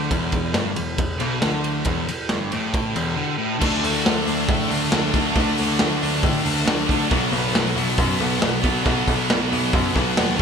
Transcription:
0.10 0.51 E1 medium
0.10 0.54 E2 loud
0.10 kick loud
0.10 ride medium
0.32 kick medium
0.32 ride medium
0.54 0.74 G1 medium
0.54 0.76 G2 loud
0.54 snare loud
0.54 ride medium
0.76 0.96 E1 medium
0.76 0.94 E2 medium
0.76 ride medium
0.98 1.18 E1 medium
0.98 1.15 E2 medium
0.98 kick loud
0.98 ride medium
1.19 1.41 B1 loud
1.19 1.41 B2 loud
1.19 ride medium
1.42 1.83 D2 medium
1.42 1.85 D3 loud
1.42 snare loud
1.42 ride medium
1.64 ride medium
1.85 2.06 E1 medium
1.85 2.07 E2 loud
1.85 kick loud
1.85 ride medium
2.08 2.29 E1 soft
2.08 muted overdriven electric guitar stroke medium
2.08 muted distorted electric guitar stroke medium
2.08 ride medium
2.29 2.50 G1 medium
2.29 2.52 G2 loud
2.29 snare loud
2.29 ride medium
2.51 2.93 A1 medium
2.51 2.94 A2 loud
2.51 ride medium
2.74 kick loud
2.74 ride medium
2.95 3.16 E1 loud
2.95 3.16 E2 loud
2.95 ride medium
3.16 3.37 D3 loud
3.38 3.58 A2 loud
3.58 3.77 D2 medium
3.58 4.67 D3 medium
3.58 4.69 A3 loud
3.58 7.07 D4 medium
3.58 5.34 A4 medium
3.58 7.07 E5 medium
3.58 kick loud
3.58 crash loud
3.63 4.67 D4 loud
3.83 3.99 D2 loud
3.83 open hi-hat medium
4.05 4.21 D2 medium
4.05 snare loud
4.05 open hi-hat medium
4.26 4.42 D2 loud
4.26 4.91 D3 medium
4.26 4.91 A3 medium
4.26 4.90 D4 medium
4.26 open hi-hat medium
4.48 4.64 A2 loud
4.48 kick loud
4.48 open hi-hat medium
4.68 4.86 D2 medium
4.68 4.89 D3 medium
4.68 4.90 A3 medium
4.68 4.89 D4 medium
4.68 open hi-hat medium
4.91 5.08 D2 loud
4.91 5.33 D3 medium
4.91 5.34 A3 loud
4.91 5.35 D4 medium
4.91 snare loud
4.91 open hi-hat medium
5.11 5.29 D2 medium
5.11 5.31 D3 medium
5.11 5.34 A3 medium
5.11 5.33 D4 medium
5.11 kick medium
5.11 snare soft
5.11 open hi-hat medium
5.35 5.51 D2 loud
5.35 6.43 D3 loud
5.35 6.44 A3 medium
5.35 6.42 D4 loud
5.35 7.08 B4 medium
5.35 kick loud
5.35 open hi-hat medium
5.58 5.74 D2 medium
5.58 open hi-hat medium
5.79 5.96 D2 medium
5.79 snare loud
5.79 open hi-hat medium
6.02 6.18 D2 medium
6.02 6.65 D3 medium
6.02 6.67 A3 medium
6.02 6.66 D4 medium
6.02 open hi-hat medium
6.23 6.39 A2 loud
6.23 kick loud
6.23 open hi-hat medium
6.43 6.61 D2 loud
6.43 6.64 D3 medium
6.43 6.65 A3 medium
6.43 6.65 D4 medium
6.43 open hi-hat medium
6.65 6.82 D2 loud
6.65 7.08 D3 medium
6.65 7.09 A3 medium
6.65 7.10 D4 loud
6.65 snare loud
6.65 open hi-hat medium
6.86 7.05 D2 medium
6.86 7.07 D3 medium
6.86 7.09 A3 medium
6.86 7.08 D4 medium
6.86 kick medium
6.90 open hi-hat medium
7.09 7.27 B1 loud
7.09 8.18 B2 loud
7.09 8.21 F#3 loud
7.09 10.36 B3 medium
7.09 10.36 F#4 medium
7.09 10.36 C#5 medium
7.09 kick loud
7.09 open hi-hat medium
7.13 8.18 B3 loud
7.32 7.48 B1 loud
7.32 open hi-hat medium
7.53 7.70 B1 medium
7.53 snare loud
7.53 open hi-hat medium
7.75 7.91 B1 medium
7.75 8.42 B2 medium
7.75 8.44 F#3 medium
7.75 8.40 B3 medium
7.75 open hi-hat medium
7.98 8.14 F#2 loud
7.98 kick loud
7.98 open hi-hat medium
8.19 8.36 B1 loud
8.19 8.41 F#3 medium
8.19 8.40 B3 loud
8.19 open hi-hat medium
8.23 8.37 B2 medium
8.39 8.58 B1 loud
8.39 8.81 B2 medium
8.39 8.84 F#3 medium
8.39 snare loud
8.39 open hi-hat medium
8.43 8.84 B2 medium
8.43 8.85 B3 medium
8.62 8.80 B1 medium
8.62 8.82 B2 medium
8.62 8.85 F#3 medium
8.62 8.83 B3 medium
8.62 kick loud
8.62 open hi-hat medium
8.83 9.02 B1 loud
8.83 9.93 B2 loud
8.83 9.95 F#3 medium
8.83 kick loud
8.83 open hi-hat medium
8.87 9.92 B3 loud
9.08 9.24 B1 loud
9.08 kick medium
9.08 open hi-hat medium
9.30 9.46 B1 medium
9.30 snare loud
9.30 open hi-hat medium
9.51 9.68 B1 medium
9.51 10.16 B2 medium
9.51 10.18 F#3 medium
9.51 10.16 B3 medium
9.51 open hi-hat medium
9.73 9.90 F#2 loud
9.73 kick loud
9.73 open hi-hat medium
9.93 10.11 B1 loud
9.93 10.13 B2 medium
9.93 10.16 F#3 medium
9.93 10.15 B3 medium
9.93 kick medium
9.93 open hi-hat medium
10.14 10.36 B2 medium
10.14 10.38 F#3 medium
10.14 10.38 B3 medium
10.14 snare loud
10.14 open hi-hat medium
10.18 10.34 D#2 loud
10.37 10.41 D3 loud
10.37 10.41 A3 medium

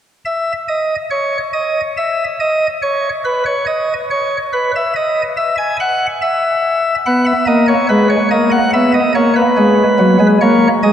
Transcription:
0.25 0.52 E5 medium
0.68 0.95 D#5 medium
1.10 1.38 C#5 medium
1.53 1.80 D#5 medium
1.97 2.24 E5 medium
2.40 2.67 D#5 medium
2.82 3.09 C#5 medium
3.25 3.44 B4 medium
3.46 3.64 C#5 medium
3.67 3.93 D#5 medium
4.10 4.37 C#5 medium
4.53 4.71 B4 medium
4.76 4.93 E5 medium
4.96 5.22 D#5 medium
5.37 5.55 E5 medium
5.58 5.76 G#5 medium
5.80 6.06 F#5 medium
6.22 6.95 E5 medium
7.06 7.33 B3 medium
7.06 7.25 F#5 medium
7.26 7.45 E5 medium
7.47 7.73 A#3 medium
7.47 7.66 D#5 medium
7.68 7.87 C#5 medium
7.89 8.16 G#3 medium
7.89 8.08 B4 medium
8.09 8.28 C#5 medium
8.31 8.58 A#3 medium
8.31 8.50 D#5 medium
8.51 8.70 F#5 medium
8.73 9.00 B3 medium
8.73 8.92 E5 medium
8.94 9.12 D#5 medium
9.15 9.41 A#3 medium
9.15 9.33 C#5 medium
9.36 10.27 B4 medium
9.57 9.83 G#3 medium
9.99 10.17 F#3 medium
10.20 10.38 G#3 medium
10.41 10.68 A#3 medium
10.41 10.67 C#5 medium
10.83 10.93 G#3 medium
10.83 10.93 D#5 medium

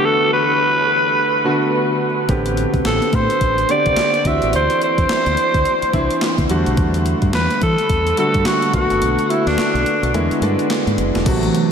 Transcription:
0.00 0.67 D3 medium
0.00 0.68 A3 medium
0.00 0.68 B3 medium
0.00 0.68 F#4 medium
0.05 0.33 A4 loud
0.33 1.97 B4 loud
1.44 2.06 D3 medium
1.44 2.06 A3 medium
1.44 2.07 B3 medium
1.44 2.07 F#4 loud
2.29 2.64 A1 medium
2.29 3.10 D3 medium
2.29 3.10 B3 medium
2.29 3.11 C4 medium
2.29 3.11 G4 medium
2.29 kick loud
2.29 closed hi-hat medium
2.46 closed hi-hat medium
2.57 closed hi-hat medium
2.74 2.83 C2 medium
2.74 kick medium
2.74 closed hi-hat soft
2.85 2.98 A1 loud
2.85 3.16 A4 medium
2.85 snare loud
2.85 clap medium
2.85 closed hi-hat medium
3.02 closed hi-hat medium
3.13 3.26 A2 loud
3.13 3.73 C5 medium
3.13 kick medium
3.13 closed hi-hat medium
3.30 closed hi-hat soft
3.41 3.63 A1 medium
3.41 kick medium
3.41 closed hi-hat medium
3.58 closed hi-hat soft
3.69 4.25 D3 medium
3.69 4.25 B3 medium
3.69 4.24 C4 medium
3.69 4.26 G4 medium
3.69 4.29 D5 loud
3.69 closed hi-hat medium
3.86 3.95 C2 medium
3.86 kick medium
3.86 closed hi-hat medium
3.97 snare loud
3.97 clap medium
3.97 closed hi-hat medium
4.14 closed hi-hat medium
4.25 4.38 D2 loud
4.25 5.16 E3 medium
4.25 5.16 C4 medium
4.25 5.16 D4 medium
4.25 5.17 F#4 medium
4.25 4.54 E5 loud
4.25 kick medium
4.25 closed hi-hat medium
4.42 4.51 A1 medium
4.42 closed hi-hat soft
4.53 4.67 D2 loud
4.53 4.80 C5 loud
4.53 closed hi-hat medium
4.70 closed hi-hat medium
4.82 6.47 C5 loud
4.82 closed hi-hat medium
4.98 5.07 E2 medium
4.98 kick medium
4.98 closed hi-hat soft
5.09 muted fingered electric bass stroke soft
5.09 snare medium
5.09 clap medium
5.09 closed hi-hat medium
5.26 5.35 D2 medium
5.26 closed hi-hat medium
5.37 closed hi-hat medium
5.54 5.63 D2 medium
5.54 kick loud
5.54 closed hi-hat medium
5.65 closed hi-hat medium
5.82 muted fingered electric bass stroke soft
5.82 closed hi-hat medium
5.93 6.07 C2 medium
5.93 6.49 E3 medium
5.93 6.49 C4 medium
5.93 6.50 D4 medium
5.93 6.50 E4 loud
5.93 kick medium
5.93 closed hi-hat medium
6.11 closed hi-hat soft
6.22 snare loud
6.22 clap loud
6.22 closed hi-hat medium
6.38 6.47 D2 medium
6.38 kick medium
6.38 closed hi-hat medium
6.50 6.63 E2 loud
6.50 7.40 D3 medium
6.50 7.41 G3 medium
6.50 7.41 A3 medium
6.50 7.41 F#4 loud
6.50 closed hi-hat medium
6.66 6.75 B1 medium
6.66 closed hi-hat medium
6.77 7.13 E2 loud
6.77 kick loud
6.77 closed hi-hat medium
6.94 closed hi-hat medium
7.06 closed hi-hat medium
7.22 7.31 G2 medium
7.22 kick medium
7.22 closed hi-hat soft
7.33 7.47 E2 medium
7.33 7.60 B4 loud
7.33 snare loud
7.33 clap medium
7.33 closed hi-hat medium
7.50 closed hi-hat soft
7.61 7.75 E3 medium
7.61 8.15 A4 loud
7.61 kick medium
7.61 closed hi-hat medium
7.78 closed hi-hat soft
7.90 8.12 E2 medium
7.90 kick loud
7.90 closed hi-hat medium
8.07 closed hi-hat soft
8.17 8.72 D3 medium
8.17 8.74 G3 medium
8.17 8.73 A3 medium
8.17 8.73 F#4 medium
8.17 8.48 A4 loud
8.17 closed hi-hat medium
8.34 8.43 G2 medium
8.34 kick medium
8.34 closed hi-hat medium
8.45 8.74 F#4 loud
8.45 snare loud
8.45 clap loud
8.45 closed hi-hat medium
8.62 closed hi-hat medium
8.73 8.87 B1 medium
8.73 9.65 D3 medium
8.73 9.65 A3 medium
8.73 9.65 B3 medium
8.73 9.32 F#4 loud
8.73 9.65 F#4 medium
8.73 kick medium
8.73 closed hi-hat medium
8.90 8.99 F#1 medium
8.90 closed hi-hat medium
9.02 9.15 B1 medium
9.02 closed hi-hat medium
9.19 closed hi-hat medium
9.30 9.49 E4 medium
9.30 closed hi-hat medium
9.46 9.55 D2 medium
9.46 10.31 D4 medium
9.46 snare medium
9.46 closed hi-hat soft
9.58 muted fingered electric bass stroke soft
9.58 snare loud
9.58 clap medium
9.58 closed hi-hat medium
9.74 9.83 B1 medium
9.74 closed hi-hat soft
9.86 closed hi-hat medium
10.03 10.11 B1 medium
10.03 closed hi-hat soft
10.14 10.27 E2 medium
10.14 10.37 D3 medium
10.14 10.38 G#3 medium
10.14 10.38 B3 medium
10.14 10.38 E4 loud
10.14 closed hi-hat medium
10.31 muted fingered electric bass stroke soft
10.31 closed hi-hat soft
10.41 10.55 G2 medium
10.41 11.03 D3 medium
10.41 11.04 G#3 medium
10.41 11.04 B3 medium
10.41 11.04 D4 loud
10.41 closed hi-hat medium
10.59 closed hi-hat medium
10.70 snare loud
10.70 clap loud
10.70 closed hi-hat medium
10.87 10.96 G#2 medium
10.87 closed hi-hat medium
10.98 11.11 F#1 medium
10.98 closed hi-hat medium
11.15 11.24 E1 medium
11.15 snare medium
11.15 closed hi-hat medium
11.26 11.48 A1 loud
11.26 11.71 C3 medium
11.26 11.71 E3 medium
11.26 11.71 F#3 medium
11.26 11.71 A3 medium
11.26 11.71 B3 medium
11.26 11.71 F#4 loud
11.26 kick loud
11.26 closed hi-hat medium
11.26 crash loud
11.26 tambourine medium
11.43 closed hi-hat medium
11.55 closed hi-hat medium

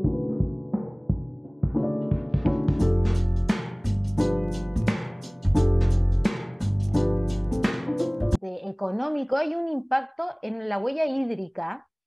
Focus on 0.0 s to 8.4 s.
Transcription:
0.04 1.37 D3 medium
0.04 1.37 A3 medium
0.04 1.38 C#4 medium
0.04 1.38 E4 medium
0.04 1.38 F#4 medium
0.04 0.14 A#4 medium
0.04 kick loud
0.04 closed hi-hat medium
0.13 1.42 B4 medium
0.29 snare soft
0.40 kick medium
0.60 closed hi-hat soft
0.73 finger snap medium
0.73 snare medium
0.73 closed hi-hat medium
1.09 kick medium
1.09 closed hi-hat medium
1.28 closed hi-hat soft
1.44 closed hi-hat medium
1.63 kick medium
1.74 2.42 C#3 medium
1.74 2.42 D3 medium
1.74 2.42 A3 medium
1.74 2.42 E4 medium
1.74 2.43 F#4 medium
1.74 1.85 C#5 medium
1.74 closed hi-hat medium
1.83 2.46 D5 medium
2.01 closed hi-hat soft
2.11 kick soft
2.34 kick medium
2.45 2.78 D3 medium
2.45 2.79 A3 medium
2.45 2.79 C#4 medium
2.45 2.79 E4 medium
2.45 2.80 F#4 medium
2.45 2.80 C#5 medium
2.45 kick medium
2.68 kick medium
2.79 3.41 F1 medium
2.79 4.12 F3 medium
2.79 4.13 D4 medium
2.79 4.13 G4 medium
2.79 4.14 A4 medium
2.79 closed hi-hat medium
2.79 shaker medium
3.05 snare soft
3.15 closed hi-hat medium
3.15 shaker soft
3.36 closed hi-hat soft
3.49 finger snap medium
3.49 snare loud
3.49 closed hi-hat medium
3.49 shaker medium
3.84 4.71 G1 medium
3.84 closed hi-hat medium
3.84 shaker soft
4.04 closed hi-hat soft
4.04 shaker soft
4.17 5.51 F3 medium
4.17 5.51 D4 medium
4.17 5.51 G4 medium
4.17 5.52 B4 loud
4.17 closed hi-hat medium
4.17 shaker medium
4.52 closed hi-hat medium
4.52 shaker soft
4.76 4.86 A1 medium
4.76 shaker soft
4.87 finger snap loud
4.87 snare loud
4.87 closed hi-hat medium
4.87 shaker medium
5.22 closed hi-hat medium
5.22 shaker soft
5.42 5.55 F#1 medium
5.42 closed hi-hat soft
5.54 6.17 F1 medium
5.54 6.88 F3 medium
5.54 6.88 D4 medium
5.54 6.89 G4 medium
5.54 6.89 A4 medium
5.54 closed hi-hat medium
5.54 shaker medium
5.81 snare soft
5.90 closed hi-hat soft
5.90 shaker soft
6.12 closed hi-hat soft
6.24 finger snap medium
6.24 snare loud
6.24 closed hi-hat medium
6.24 shaker medium
6.60 7.48 G1 medium
6.60 closed hi-hat medium
6.60 shaker soft
6.80 closed hi-hat soft
6.80 shaker medium
6.94 8.27 F3 medium
6.94 7.29 D4 medium
6.94 7.29 G4 medium
6.94 7.30 B4 medium
6.94 closed hi-hat medium
6.94 shaker medium
7.28 closed hi-hat medium
7.28 shaker soft
7.51 7.62 A1 medium
7.51 7.84 C4 medium
7.51 7.84 A4 medium
7.51 shaker medium
7.63 finger snap loud
7.63 snare loud
7.63 closed hi-hat medium
7.63 shaker medium
7.87 7.98 D4 medium
7.87 7.98 B4 medium
7.98 8.20 E4 medium
7.98 8.20 C5 medium
7.98 closed hi-hat medium
7.98 shaker soft
8.20 8.31 G#1 medium
8.20 8.36 F4 soft
8.20 8.36 D5 medium
8.31 8.36 G1 loud
8.31 shaker medium

